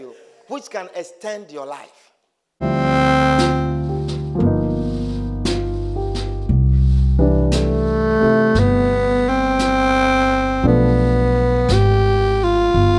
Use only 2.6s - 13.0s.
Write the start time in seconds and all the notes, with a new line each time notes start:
Already playing: D2 F3 G3 C4 E4
3.38 F4, brush sweep, snare, hi-hat pedal
3.89 G4
4.08 snare
4.35 F3 A#3
4.40 G1 B3, brush sweep
4.46 D#4
5.45 F4, brush sweep, snare, hi-hat pedal
5.96 G4
6.15 snare
6.48 C2, brush sweep
7.19 E3 G3 D4 B4
7.52 A3, brush sweep, snare, hi-hat pedal
8.20 C3 A3 E4, muted upright bass stroke
8.55 G1, brush sweep, snare
8.59 B3
9.29 C4
9.59 brush sweep, snare, hi-hat pedal
10.63 B1 F3 A3 B3 D4, brush sweep
10.68 B3
11.68 G#1, brush sweep, snare, hi-hat pedal
11.73 G4
12.44 F4
12.74 G1, brush sweep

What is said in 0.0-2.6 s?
you? Which can extend your life.